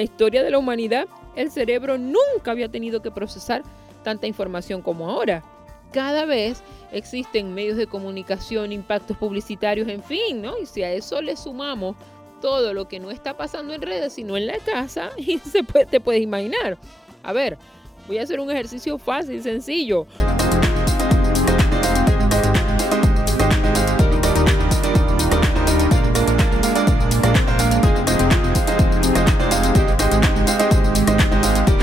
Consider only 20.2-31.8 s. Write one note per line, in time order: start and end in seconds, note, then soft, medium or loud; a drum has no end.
20.20 20.47 F1 loud
20.20 22.05 F3 medium
20.20 23.95 C4 medium
20.20 22.05 D#4 medium
20.20 25.87 G4 medium
20.20 22.05 G#4 medium
20.27 20.34 C4 medium
20.27 tambourine soft
20.39 20.60 G#3 medium
20.39 20.47 C4 medium
20.39 20.60 D#4 medium
20.39 20.60 F4 medium
20.39 20.60 C5 medium
20.39 20.60 D#5 medium
20.39 cross-stick medium
20.39 open hi-hat loud
20.39 tambourine medium
20.51 20.70 F1 medium
20.51 20.58 C4 medium
20.51 closed hi-hat medium
20.51 tambourine soft
20.63 20.84 G#3 medium
20.63 20.84 D#4 medium
20.63 20.70 F4 medium
20.63 20.84 F4 medium
20.63 20.84 C5 medium
20.63 kick loud
20.63 clap loud
20.63 closed hi-hat medium
20.63 tambourine soft
20.75 20.85 F1 medium
20.75 20.82 C4 medium
20.75 tambourine soft
20.87 20.98 G#3 medium
20.87 20.98 D#4 medium
20.87 20.98 F4 medium
20.87 20.98 C5 medium
20.87 20.98 F5 medium
20.87 kick medium
20.87 open hi-hat loud
20.87 tambourine medium
20.99 21.09 G#3 loud
20.99 21.06 C4 medium
20.99 21.09 D#4 medium
20.99 21.09 F4 loud
20.99 21.09 C5 medium
20.99 21.09 D#5 loud
20.99 closed hi-hat medium
20.99 tambourine soft
21.11 21.43 F1 medium
21.11 21.32 G#3 medium
21.11 21.18 C4 medium
21.11 21.32 D#4 medium
21.11 21.32 F4 medium
21.11 21.32 D#5 loud
21.11 kick loud
21.11 closed hi-hat medium
21.11 tambourine soft
21.24 tambourine soft
21.35 21.42 C4 medium
21.35 open hi-hat loud
21.35 tambourine medium
21.47 21.66 F1 loud
21.47 21.68 G#3 medium
21.47 21.54 C4 medium
21.47 21.68 D#4 medium
21.47 21.68 F4 medium
21.47 21.68 C5 medium
21.47 21.68 D#5 loud
21.47 cross-stick medium
21.47 closed hi-hat medium
21.47 tambourine soft
21.59 21.66 D#4 medium
21.59 kick loud
21.59 clap loud
21.59 closed hi-hat medium
21.59 tambourine soft
21.71 22.03 F1 medium
21.71 21.81 G#3 loud
21.71 21.78 C4 medium
21.71 21.81 D#4 medium
21.71 21.81 F4 medium
21.71 21.81 C5 medium
21.71 21.81 D5 loud
21.71 tambourine soft
21.83 22.04 G#3 medium
21.83 21.91 C4 medium
21.83 22.04 D#4 medium
21.83 22.04 F4 medium
21.83 22.04 C5 medium
21.83 22.04 F5 loud
21.83 open hi-hat loud
21.83 tambourine medium
21.95 22.02 C4 medium
21.95 closed hi-hat medium
21.95 tambourine soft
22.07 22.39 G#1 loud
22.07 23.97 G#3 medium
22.07 22.21 G#3 loud
22.07 22.21 D#4 medium
22.07 22.21 G4 medium
22.07 22.14 G#4 loud
22.07 22.21 C5 medium
22.07 22.21 D#5 loud
22.07 kick loud
22.07 closed hi-hat soft
22.07 tambourine soft
22.19 22.26 G#3 medium
22.19 tambourine soft
22.31 22.52 G#3 medium
22.31 22.38 G#3 medium
22.31 22.52 D#4 medium
22.31 22.52 G4 medium
22.31 22.52 C5 medium
22.31 22.52 D#5 loud
22.31 cross-stick medium
22.31 open hi-hat loud
22.31 tambourine medium
22.43 22.62 G#1 medium
22.43 22.50 G#3 medium
22.43 closed hi-hat medium
22.43 tambourine soft
22.55 22.76 G#3 medium
22.55 22.76 D#4 medium
22.55 22.63 F4 loud
22.55 22.76 G4 medium
22.55 22.76 C5 medium
22.55 22.76 D#5 loud
22.55 kick loud
22.55 clap loud
22.55 closed hi-hat medium
22.55 tambourine soft
22.67 22.77 G#1 medium
22.67 22.74 G#3 medium
22.67 tambourine soft
22.79 22.90 G#3 medium
22.79 22.90 D#4 medium
22.79 22.90 G4 medium
22.79 22.90 C5 medium
22.79 22.90 F5 medium
22.79 open hi-hat loud
22.79 tambourine medium
22.91 23.01 G#3 loud
22.91 22.98 G#3 medium
22.91 23.01 D#4 medium
22.91 23.01 G4 medium
22.91 23.01 C5 medium
22.91 23.01 D#5 loud
22.91 closed hi-hat medium
22.91 tambourine soft
23.03 23.35 G#1 medium
23.03 23.24 G#3 medium
23.03 23.11 G#3 medium
23.03 23.24 D#4 medium
23.03 23.24 G4 medium
23.03 23.24 C5 medium
23.03 23.24 D#5 loud
23.03 kick loud
23.03 closed hi-hat medium
23.03 tambourine soft
23.16 tambourine soft
23.27 23.35 G#3 medium
23.27 open hi-hat loud
23.27 tambourine medium
23.39 23.58 G#1 loud
23.39 23.60 G#3 loud
23.39 23.46 G#3 medium
23.39 23.60 D#4 medium
23.39 23.60 G4 medium
23.39 23.60 C5 medium
23.39 23.60 D#5 loud
23.39 cross-stick medium
23.39 closed hi-hat medium
23.39 tambourine soft
23.51 23.59 D#4 medium
23.51 kick loud
23.51 clap loud
23.51 closed hi-hat medium
23.51 tambourine soft
23.63 23.95 G#1 medium
23.63 23.73 G#3 loud
23.63 23.70 G#3 medium
23.63 23.73 D#4 medium
23.63 23.73 G4 medium
23.63 23.73 C5 medium
23.63 23.73 D#5 loud
23.63 tambourine soft
23.75 23.96 G#3 medium
23.75 23.83 G#3 medium
23.75 23.96 D#4 medium
23.75 23.96 G4 medium
23.75 23.96 C5 medium
23.75 23.96 F5 loud
23.75 open hi-hat loud
23.75 tambourine medium
23.87 23.94 G#3 medium
23.87 closed hi-hat medium
23.87 tambourine soft
23.99 24.31 D#1 loud
23.99 25.89 D#3 medium
23.99 24.13 G3 medium
23.99 27.79 A#3 medium
23.99 24.13 D4 medium
23.99 25.89 D4 medium
23.99 24.13 D#4 medium
23.99 25.89 F4 medium
23.99 24.13 A#4 medium
23.99 24.07 A#4 loud
23.99 24.13 D5 loud
23.99 kick loud
23.99 closed hi-hat soft
23.99 tambourine soft
24.11 24.18 D#4 medium
24.11 tambourine soft
24.23 24.44 G3 medium
24.23 24.44 D4 medium
24.23 24.44 D#4 medium
24.23 24.31 D#4 medium
24.23 24.44 A#4 medium
24.23 24.44 D5 loud
24.23 cross-stick medium
24.23 open hi-hat loud
24.23 tambourine medium
24.35 24.54 D#1 medium
24.35 24.42 D#4 medium
24.35 closed hi-hat medium
24.35 tambourine soft
24.47 24.68 G3 medium
24.47 24.68 D4 medium
24.47 24.68 D#4 medium
24.47 24.54 G4 medium
24.47 24.68 A#4 medium
24.47 24.68 D5 loud
24.47 kick loud
24.47 clap loud
24.47 closed hi-hat soft
24.47 tambourine soft
24.59 24.69 D#1 medium
24.59 24.66 D#4 medium
24.59 tambourine soft
24.71 24.82 G3 medium
24.71 24.82 D4 medium
24.71 24.82 D#4 medium
24.71 24.82 A#4 medium
24.71 24.82 D#5 medium
24.71 kick medium
24.71 open hi-hat loud
24.71 tambourine medium
24.83 24.93 G3 loud
24.83 24.93 D4 medium
24.83 24.93 D#4 medium
24.83 24.90 D#4 medium
24.83 24.93 A#4 medium
24.83 24.93 D5 loud
24.83 closed hi-hat medium
24.83 tambourine soft
24.95 25.27 D#1 medium
24.95 25.16 G3 medium
24.95 25.16 D4 medium
24.95 25.16 D#4 medium
24.95 25.03 D#4 medium
24.95 25.16 A#4 medium
24.95 25.16 D5 loud
24.95 kick loud
24.95 closed hi-hat medium
24.95 tambourine soft
25.08 tambourine soft
25.19 25.27 D#4 medium
25.19 open hi-hat loud
25.19 tambourine medium
25.31 25.50 D#1 loud
25.31 25.52 G3 loud
25.31 25.52 D4 medium
25.31 25.52 D#4 medium
25.31 25.38 D#4 medium
25.31 25.52 A#4 medium
25.31 25.52 D5 loud
25.31 cross-stick medium
25.31 closed hi-hat medium
25.31 tambourine soft
25.43 25.51 D#4 loud
25.43 kick loud
25.43 clap loud
25.43 closed hi-hat soft
25.43 tambourine soft
25.55 25.87 D#1 medium
25.55 25.65 G3 medium
25.55 25.65 D4 medium
25.55 25.65 D#4 medium
25.55 25.62 D#4 medium
25.55 25.65 A#4 medium
25.55 25.65 C5 loud
25.55 tambourine soft
25.67 25.88 G3 medium
25.67 25.88 D4 medium
25.67 25.88 D#4 medium
25.67 25.75 D#4 medium
25.67 25.88 A#4 medium
25.67 25.88 D#5 loud
25.67 open hi-hat loud
25.67 tambourine medium
25.79 25.86 D#4 medium
25.79 closed hi-hat medium
25.79 tambourine soft
25.91 26.23 A#1 loud
25.91 26.05 G#3 medium
25.91 27.81 G#3 medium
25.91 26.05 D4 medium
25.91 27.81 D4 medium
25.91 26.05 F4 medium
25.91 25.99 F4 loud
25.91 26.05 A#4 medium
25.91 26.05 D5 loud
25.91 kick loud
25.91 closed hi-hat soft
25.91 tambourine soft
26.04 26.10 A#3 medium
26.04 tambourine soft
26.15 26.36 G#3 medium
26.15 26.22 A#3 medium
26.15 26.36 D4 medium
26.15 26.36 F4 medium
26.15 26.36 A#4 medium
26.15 26.36 D5 medium
26.15 cross-stick medium
26.15 open hi-hat loud
26.15 tambourine medium
26.27 26.46 A#1 medium
26.27 26.34 A#3 medium
26.27 closed hi-hat medium
26.27 tambourine soft
26.39 26.60 G#3 medium
26.39 26.46 D4 medium
26.39 26.60 D4 medium
26.39 26.60 F4 medium
26.39 26.60 A#4 medium
26.39 26.60 D5 loud
26.39 kick loud
26.39 clap loud
26.39 closed hi-hat soft
26.39 tambourine soft
26.51 26.61 A#1 medium
26.51 26.58 A#3 medium
26.51 tambourine soft
26.63 26.74 G#3 medium
26.63 26.74 D4 medium
26.63 26.74 F4 medium
26.63 26.74 A#4 medium
26.63 26.74 F5 medium
26.63 open hi-hat medium
26.63 tambourine medium
26.75 26.85 G#3 loud
26.75 26.82 A#3 medium
26.75 26.85 D4 medium
26.75 26.85 F4 medium
26.75 26.85 A#4 medium
26.75 26.85 D5 loud
26.75 closed hi-hat medium
26.75 tambourine soft
26.87 27.19 A#1 medium
26.87 27.08 G#3 medium
26.87 26.95 A#3 medium
26.87 27.08 F4 medium
26.87 27.08 A#4 medium
26.87 kick loud
26.87 closed hi-hat medium
26.87 tambourine soft
27.00 tambourine soft
27.11 27.19 A#3 medium
27.11 open hi-hat loud
27.11 tambourine medium
27.23 27.42 A#1 loud
27.23 27.44 G#3 loud
27.23 27.30 A#3 medium
27.23 27.44 D4 medium
27.23 27.44 F4 medium
27.23 27.44 A#4 medium
27.23 27.44 D5 loud
27.23 cross-stick medium
27.23 closed hi-hat medium
27.23 tambourine soft
27.35 27.43 C4 loud
27.35 kick loud
27.35 clap loud
27.35 closed hi-hat medium
27.35 tambourine soft
27.47 27.79 A#1 medium
27.47 27.57 G#3 medium
27.47 27.54 A#3 medium
27.47 27.57 D4 medium
27.47 27.57 F4 medium
27.47 27.57 A#4 medium
27.47 27.57 C5 loud
27.47 tambourine soft
27.59 27.80 G#3 medium
27.59 27.67 A#3 medium
27.59 27.80 D4 medium
27.59 27.80 F4 medium
27.59 27.80 A#4 medium
27.59 27.80 F5 loud
27.59 open hi-hat loud
27.59 tambourine medium
27.71 27.78 A#3 medium
27.71 closed hi-hat medium
27.71 tambourine soft
27.83 28.15 F1 loud
27.83 29.73 F3 medium
27.83 27.97 G#3 loud
27.83 29.73 C4 medium
27.83 27.97 D#4 medium
27.83 29.73 D#4 medium
27.83 27.97 F4 medium
27.83 31.83 G4 medium
27.83 27.91 G#4 loud
27.83 29.73 G#4 medium
27.83 27.97 C5 medium
27.83 27.97 D#5 loud
27.83 kick loud
27.83 closed hi-hat soft
27.83 tambourine soft
27.95 28.02 C4 medium
27.95 tambourine soft
28.07 28.28 G#3 medium
28.07 28.15 C4 medium
28.07 28.28 D#4 medium
28.07 28.28 F4 medium
28.07 28.28 C5 medium
28.07 28.28 D#5 medium
28.07 cross-stick medium
28.07 open hi-hat loud
28.07 tambourine medium
28.19 28.38 F1 medium
28.19 28.26 C4 medium
28.19 closed hi-hat medium
28.19 tambourine soft
28.31 28.52 G#3 medium
28.31 28.52 D#4 medium
28.31 28.52 F4 medium
28.31 28.39 F4 medium
28.31 28.52 C5 medium
28.31 28.52 D#5 loud
28.31 kick loud
28.31 clap loud
28.31 closed hi-hat medium
28.31 tambourine soft
28.43 28.53 F1 medium
28.43 28.50 C4 medium
28.43 tambourine soft
28.55 28.66 G#3 medium
28.55 28.66 D#4 medium
28.55 28.66 F4 medium
28.55 28.66 C5 medium
28.55 28.66 F5 medium
28.55 kick medium
28.55 open hi-hat medium
28.55 tambourine medium
28.67 28.77 G#3 loud
28.67 28.74 C4 medium
28.67 28.77 D#4 medium
28.67 28.77 F4 medium
28.67 28.77 C5 medium
28.67 28.77 D#5 loud
28.67 closed hi-hat medium
28.67 tambourine soft
28.79 29.11 F1 medium
28.79 29.00 G#3 medium
28.79 28.87 C4 medium
28.79 29.00 D#4 medium
28.79 29.00 F4 medium
28.79 29.00 C5 medium
28.79 29.00 D#5 loud
28.79 kick loud
28.79 closed hi-hat medium
28.79 tambourine soft
28.92 tambourine soft
29.03 29.11 C4 medium
29.03 open hi-hat loud
29.03 tambourine medium
29.15 29.34 F1 loud
29.15 29.36 G#3 loud
29.15 29.22 C4 medium
29.15 29.36 D#4 medium
29.15 29.36 F4 medium
29.15 29.36 C5 medium
29.15 29.36 D#5 loud
29.15 cross-stick medium
29.15 closed hi-hat medium
29.15 tambourine soft
29.27 29.35 D#4 medium
29.27 kick loud
29.27 clap loud
29.27 closed hi-hat medium
29.27 tambourine soft
29.39 29.71 F1 medium
29.39 29.49 G#3 loud
29.39 29.46 C4 medium
29.39 29.49 D#4 medium
29.39 29.49 F4 medium
29.39 29.49 C5 medium
29.39 29.49 D5 loud
29.39 tambourine soft
29.51 29.72 G#3 medium
29.51 29.59 C4 medium
29.51 29.72 D#4 medium
29.51 29.72 F4 medium
29.51 29.72 C5 medium
29.51 29.72 F5 loud
29.51 open hi-hat medium
29.51 tambourine medium
29.63 29.70 C4 medium
29.63 closed hi-hat medium
29.63 tambourine soft
29.75 30.07 G#1 loud
29.75 29.89 G#3 loud
29.75 31.65 G#3 medium
29.75 31.65 C4 medium
29.75 29.89 D#4 medium
29.75 29.89 G4 medium
29.75 29.83 G4 loud
29.75 29.89 C5 medium
29.75 29.89 D#5 loud
29.75 kick loud
29.75 closed hi-hat medium
29.75 tambourine soft
29.88 29.94 G#3 medium
29.88 tambourine soft
29.99 30.20 G#3 medium
29.99 30.07 G#3 medium
29.99 30.20 D#4 medium
29.99 30.20 G4 medium
29.99 30.20 C5 medium
29.99 30.20 D#5 loud
29.99 cross-stick medium
29.99 open hi-hat loud
29.99 tambourine medium
30.11 30.30 G#1 medium
30.11 30.18 G#3 medium
30.11 closed hi-hat medium
30.11 tambourine soft
30.23 30.44 G#3 medium
30.23 30.44 D#4 medium
30.23 30.31 D#4 medium
30.23 30.44 G4 medium
30.23 30.44 C5 medium
30.23 30.44 D#5 loud
30.23 kick loud
30.23 clap loud
30.23 closed hi-hat medium
30.23 tambourine soft
30.35 30.45 G#1 medium
30.35 30.42 G#3 medium
30.35 tambourine soft
30.47 30.58 G#3 medium
30.47 30.58 D#4 medium
30.47 30.58 G4 medium
30.47 30.58 C5 medium
30.47 30.58 F5 medium
30.47 open hi-hat medium
30.47 tambourine medium
30.59 30.69 G#3 loud
30.59 30.66 G#3 medium
30.59 30.69 D#4 medium
30.59 30.69 G4 medium
30.59 30.69 C5 medium
30.59 30.69 D#5 loud
30.59 closed hi-hat medium
30.59 tambourine soft
30.71 31.03 G#1 medium
30.71 30.92 G#3 medium
30.71 30.79 G#3 medium
30.71 30.92 D#4 medium
30.71 30.92 G4 medium
30.71 30.92 C5 medium
30.71 kick loud
30.71 closed hi-hat medium
30.71 tambourine soft
30.84 tambourine soft
30.95 31.03 G#3 medium
30.95 open hi-hat loud
30.95 tambourine medium
31.07 31.26 G#1 loud
31.07 31.28 G#3 medium
31.07 31.14 G#3 medium
31.07 31.28 D#4 medium
31.07 31.28 G4 medium
31.07 31.28 C5 medium
31.07 31.28 D#5 loud
31.07 cross-stick medium
31.07 closed hi-hat medium
31.07 tambourine soft
31.19 31.27 D#4 medium
31.19 kick loud
31.19 clap loud
31.19 closed hi-hat medium
31.19 tambourine soft
31.31 31.63 G#1 medium
31.31 31.41 G#3 loud
31.31 31.38 G#3 medium
31.31 31.41 D#4 medium
31.31 31.41 G4 medium
31.31 31.41 C5 medium
31.31 31.41 D#5 loud
31.31 tambourine soft
31.43 31.64 G#3 medium
31.43 31.51 G#3 medium
31.43 31.64 D#4 medium
31.43 31.64 G4 medium
31.43 31.64 C5 medium
31.43 31.64 F5 loud
31.43 open hi-hat medium
31.43 tambourine medium
31.55 31.62 G#3 medium
31.55 closed hi-hat medium
31.55 tambourine soft
31.67 31.83 D#3 medium
31.67 31.81 G3 loud
31.67 31.83 A#3 medium
31.67 31.81 D4 medium
31.67 31.83 D4 medium
31.67 31.81 D#4 medium
31.67 31.83 F4 medium
31.67 31.75 G4 loud
31.67 31.81 A#4 medium
31.67 31.81 D5 loud
31.67 kick loud
31.67 closed hi-hat medium
31.67 tambourine soft
31.80 31.83 A#3 medium
31.80 clap soft